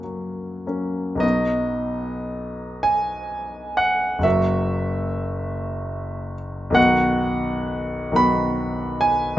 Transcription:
0.00 1.20 F#2 soft
0.00 1.26 C#3 soft
0.00 0.04 F#3 soft
0.00 0.65 F#3 soft
0.00 0.68 A#3 soft
0.00 0.67 C#4 soft
0.67 1.16 F#3 soft
0.67 1.19 A#3 soft
0.67 1.19 C#4 soft
1.15 4.17 B1 medium
1.15 4.18 F#3 soft
1.15 4.19 B3 soft
1.20 4.20 D#4 soft
1.20 2.85 D#5 medium
2.83 3.79 G#5 medium
3.77 4.24 F#5 medium
4.19 6.70 F#1 medium
4.19 6.71 F#3 soft
4.19 6.72 A#3 soft
4.23 6.73 F#4 soft
4.23 6.33 E5 medium
6.70 8.10 B1 medium
6.70 8.12 D#3 soft
6.70 8.13 B3 soft
6.75 8.15 F#4 soft
6.75 8.19 F#5 medium
8.12 9.36 B1 medium
8.12 9.37 D#3 soft
8.12 9.38 B3 soft
8.16 9.38 F#4 soft
8.16 9.02 B5 medium
9.01 9.39 G#5 medium

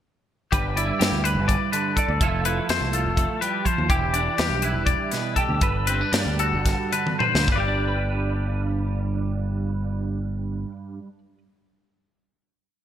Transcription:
0.52 0.91 G1 medium
0.52 2.21 G2 medium
0.52 0.76 G4 medium
0.52 1.24 B4 medium
0.52 kick loud
0.52 closed hi-hat medium
0.77 2.22 E4 medium
0.77 1.01 D5 medium
0.77 closed hi-hat medium
0.99 1.10 G2 medium
0.99 2.21 G3 soft
0.99 1.24 G4 medium
0.99 snare medium
0.99 closed hi-hat medium
1.12 1.36 D2 medium
1.24 1.48 B4 medium
1.24 1.97 B4 medium
1.24 closed hi-hat medium
1.35 1.55 G1 medium
1.48 1.72 D5 medium
1.48 kick medium
1.48 closed hi-hat medium
1.72 2.20 D3 medium
1.72 1.97 B4 medium
1.72 closed hi-hat medium
1.96 2.45 A4 medium
1.96 2.19 D5 medium
1.96 kick medium
1.96 closed hi-hat medium
2.08 2.18 D2 medium
2.21 2.59 F1 medium
2.21 3.64 F3 medium
2.21 2.68 A3 medium
2.21 2.45 E4 soft
2.21 2.92 F4 medium
2.21 3.88 A4 medium
2.21 kick medium
2.21 closed hi-hat medium
2.45 3.87 E4 soft
2.45 2.69 B4 medium
2.45 closed hi-hat medium
2.69 2.79 F2 medium
2.69 3.16 A3 medium
2.69 2.94 C5 medium
2.69 snare medium
2.69 closed hi-hat medium
2.81 3.07 C2 medium
2.93 3.87 F4 soft
2.93 3.41 A4 medium
2.93 closed hi-hat medium
3.06 3.25 F1 medium
3.17 3.41 A3 medium
3.17 kick medium
3.17 closed hi-hat medium
3.41 3.66 G3 medium
3.41 3.65 B4 medium
3.41 closed hi-hat medium
3.65 3.89 F3 medium
3.65 3.89 C5 medium
3.65 kick medium
3.65 closed hi-hat medium
3.78 3.87 D#2 medium
3.89 4.28 E1 medium
3.89 5.58 E3 medium
3.89 4.14 G4 medium
3.89 5.37 G4 medium
3.89 kick loud
3.89 closed hi-hat medium
4.13 5.88 D4 medium
4.13 4.38 D5 medium
4.13 closed hi-hat medium
4.38 4.48 E2 medium
4.38 6.12 G3 medium
4.38 4.63 G4 medium
4.38 snare medium
4.38 closed hi-hat medium
4.50 4.75 B1 medium
4.62 5.60 E4 soft
4.62 4.87 B4 medium
4.62 closed hi-hat medium
4.74 4.94 E1 medium
4.86 5.12 D5 medium
4.86 kick medium
4.86 closed hi-hat medium
5.12 5.59 B2 medium
5.12 5.36 B4 medium
5.12 snare soft
5.12 closed hi-hat medium
5.36 5.62 G4 medium
5.36 5.87 A4 medium
5.36 kick medium
5.36 closed hi-hat medium
5.49 5.59 D2 medium
5.61 6.02 G1 medium
5.61 7.47 G2 medium
5.61 7.20 B4 medium
5.61 kick loud
5.61 closed hi-hat medium
5.87 6.01 C4 medium
5.87 6.12 B4 medium
5.87 closed hi-hat medium
6.01 7.49 D4 soft
6.12 6.23 G2 medium
6.12 7.57 G3 medium
6.12 6.39 D5 medium
6.12 snare loud
6.12 closed hi-hat medium
6.26 6.54 D2 medium
6.39 7.45 F#4 soft
6.39 6.93 A4 medium
6.39 closed hi-hat medium
6.52 6.74 G1 medium
6.66 kick medium
6.66 snare soft
6.66 closed hi-hat medium
6.92 7.48 D3 medium
6.92 7.19 B4 medium
6.92 closed hi-hat medium
7.07 high tom medium
7.19 7.45 B4 medium
7.19 7.48 C5 medium
7.19 mid tom medium
7.35 7.46 D2 medium
7.35 snare medium
7.48 10.64 G1 medium
7.48 10.98 G2 medium
7.48 kick medium
7.52 7.60 B4 medium
7.52 10.72 D5 medium
7.58 11.08 G3 medium
7.58 10.76 G5 medium
7.68 11.18 D4 medium
7.88 11.38 B4 medium

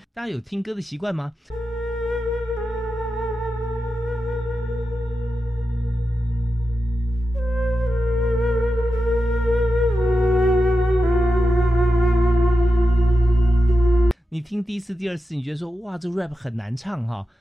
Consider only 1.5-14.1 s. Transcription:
1.50 14.11 A#1 medium
1.50 14.11 A#2 medium
1.50 2.58 A#4 medium
2.57 3.63 A4 medium
3.63 3.76 A4 medium
3.76 5.22 A#4 medium
7.35 7.40 C#5 medium
7.39 7.88 C5 medium
7.87 8.91 A#4 medium
8.92 9.98 A#4 medium
9.97 11.04 F#4 medium
11.03 13.38 F4 medium
13.68 13.73 F#4 medium
13.72 14.11 F4 medium

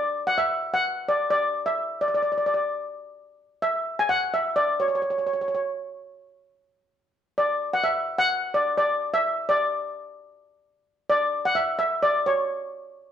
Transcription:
0.00 0.23 D5 medium
0.27 0.37 F#5 medium
0.38 0.73 E5 medium
0.74 1.05 F#5 medium
1.08 1.29 D5 medium
1.30 1.66 D5 medium
1.66 1.98 E5 medium
2.01 2.07 D5 medium
2.08 2.13 D5 soft
2.14 2.21 D5 medium
2.23 2.29 D5 soft
2.32 2.36 D5 medium
2.38 2.44 D5 medium
2.46 2.52 D5 medium
2.54 2.60 D5 soft
3.62 3.99 E5 medium
3.99 4.09 G#5 medium
4.09 4.33 F#5 medium
4.34 4.57 E5 medium
4.56 4.80 D5 medium
4.80 4.87 C#5 medium
4.88 4.94 C#5 soft
4.95 5.01 C#5 medium
5.02 5.09 C#5 soft
5.10 5.17 C#5 soft
5.18 5.25 C#5 soft
5.27 5.32 C#5 medium
5.33 5.40 C#5 soft
5.41 5.47 C#5 soft
5.48 5.53 C#5 soft
5.55 5.61 C#5 medium
7.38 7.73 D5 medium
7.73 7.78 F#5 medium
7.84 8.16 E5 medium
8.18 8.54 F#5 medium
8.54 8.76 D5 medium
8.78 9.13 D5 medium
9.14 9.45 E5 medium
9.49 10.14 D5 medium
11.10 11.46 D5 medium
11.45 11.57 F#5 medium
11.55 11.66 E5 medium
11.79 12.01 E5 medium
12.03 12.25 D5 medium
12.26 13.12 C#5 medium

